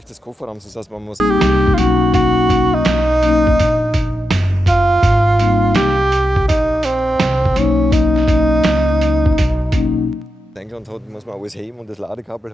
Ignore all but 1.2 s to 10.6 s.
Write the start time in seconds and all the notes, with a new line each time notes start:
Already playing: A#1 G3 A#3 C4 D#4 G#4
1.30 G4
1.41 C2, snare, closed hi-hat
1.67 kick
1.74 B1 F#3 A#3 F4, closed hi-hat
1.78 C#4 D#4 F#4
2.14 F#4, kick, closed hi-hat
2.49 kick, closed hi-hat
2.74 D#4
2.85 B1, snare, closed hi-hat
3.21 F#3 A#3 C#4 D#4, closed hi-hat
3.47 kick
3.59 A#1, kick, closed hi-hat
3.94 kick, closed hi-hat
4.31 F#1, snare, closed hi-hat
4.66 F4, kick, closed hi-hat
5.03 G#1, kick, closed hi-hat
5.38 G3 A#3 C4 D#4, closed hi-hat
5.75 C2 G4, snare, closed hi-hat
6.12 closed hi-hat
6.36 kick
6.48 A#1 D#4, kick, closed hi-hat
6.83 C4, closed hi-hat
7.20 C2, snare, closed hi-hat
7.45 kick
7.54 B1 F#3 A#3 C#4 D#4, closed hi-hat
7.92 D#4, kick, closed hi-hat
8.16 snare
8.27 F#3 A#3 C#4 D#4, kick, closed hi-hat
8.64 C#2, snare, closed hi-hat
9.01 closed hi-hat
9.26 kick
9.38 B1, kick, closed hi-hat
9.72 F#3 A#3 C#4 D#4, kick, closed hi-hat